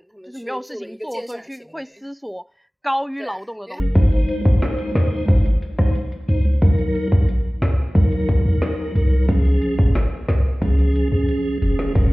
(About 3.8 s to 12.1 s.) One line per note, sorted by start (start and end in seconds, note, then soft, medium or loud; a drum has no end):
3.80 3.91 F#1 medium
3.95 4.24 G#1 loud
3.95 4.41 G#3 loud
3.95 4.41 D#4 medium
3.95 4.41 C5 loud
3.95 kick loud
3.95 closed hi-hat medium
4.12 closed hi-hat medium
4.29 closed hi-hat medium
4.45 4.60 G#1 medium
4.45 4.91 G#3 medium
4.45 4.91 D#4 medium
4.45 4.92 C5 medium
4.45 kick loud
4.62 snare loud
4.62 closed hi-hat medium
4.78 closed hi-hat medium
4.95 5.24 D#2 loud
4.95 5.26 G#3 medium
4.95 5.26 D#4 medium
4.95 5.26 C5 medium
4.95 snare loud
4.95 closed hi-hat medium
5.28 5.57 G#1 loud
5.28 5.45 G#3 medium
5.28 5.45 D#4 medium
5.28 5.45 C5 loud
5.28 kick loud
5.28 closed hi-hat medium
5.46 closed hi-hat medium
5.62 closed hi-hat medium
5.79 5.95 G#3 medium
5.79 5.95 D#4 medium
5.79 5.95 C5 medium
5.79 kick loud
5.79 cross-stick loud
5.95 closed hi-hat medium
6.12 closed hi-hat medium
6.28 6.57 C#2 medium
6.28 6.45 G#3 medium
6.28 6.45 D#4 medium
6.28 6.45 C5 medium
6.28 closed hi-hat medium
6.62 6.91 D#2 loud
6.62 7.08 F#3 medium
6.62 7.08 D#4 medium
6.62 7.08 A#4 loud
6.62 kick loud
6.62 closed hi-hat medium
6.79 closed hi-hat medium
6.95 closed hi-hat medium
7.12 7.41 A#1 medium
7.12 7.29 F#3 medium
7.12 7.29 D#4 medium
7.12 7.29 A#4 medium
7.12 kick loud
7.29 closed hi-hat medium
7.62 7.76 C#2 loud
7.62 snare loud
7.62 closed hi-hat medium
7.95 8.38 D#2 loud
7.95 8.41 F#3 medium
7.95 8.41 D#4 medium
7.95 8.42 A#4 loud
7.95 kick loud
7.95 closed hi-hat medium
8.12 closed hi-hat medium
8.29 kick medium
8.29 closed hi-hat medium
8.45 8.60 D#2 medium
8.45 8.91 F#3 medium
8.45 8.92 D#4 medium
8.45 8.92 A#4 medium
8.62 snare loud
8.62 closed hi-hat medium
8.95 9.24 C2 loud
8.95 9.26 F#3 medium
8.95 9.26 D#4 medium
8.95 9.26 A#4 medium
8.95 closed hi-hat medium
9.28 9.57 C#2 loud
9.28 9.75 F3 medium
9.28 9.75 C#4 medium
9.28 9.75 G#4 loud
9.28 kick loud
9.28 closed hi-hat medium
9.45 closed hi-hat medium
9.62 closed hi-hat medium
9.78 10.07 G#1 medium
9.78 9.95 F3 medium
9.78 9.95 C#4 medium
9.78 9.96 G#4 medium
9.78 kick loud
9.95 snare loud
9.95 closed hi-hat medium
10.29 10.43 C2 loud
10.29 snare loud
10.29 closed hi-hat medium
10.62 11.05 C#2 loud
10.62 11.08 F3 medium
10.62 11.08 C#4 medium
10.62 11.08 G#4 loud
10.62 kick medium
10.62 closed hi-hat medium
10.79 closed hi-hat medium
10.96 closed hi-hat medium
11.12 11.26 C#2 medium
11.12 11.58 F3 medium
11.12 11.58 C#4 medium
11.12 11.58 G#4 medium
11.29 closed hi-hat medium
11.62 11.91 F1 loud
11.62 11.93 F3 medium
11.62 11.93 C#4 medium
11.62 11.93 G#4 medium
11.62 closed hi-hat medium
11.79 snare medium
11.95 12.12 F#1 loud
11.95 12.12 F#3 medium
11.95 12.12 C#4 medium
11.95 12.12 A#4 loud
11.95 kick loud
11.95 closed hi-hat medium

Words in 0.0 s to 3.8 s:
就是没有事情做，所以去会思索高于劳动的东西。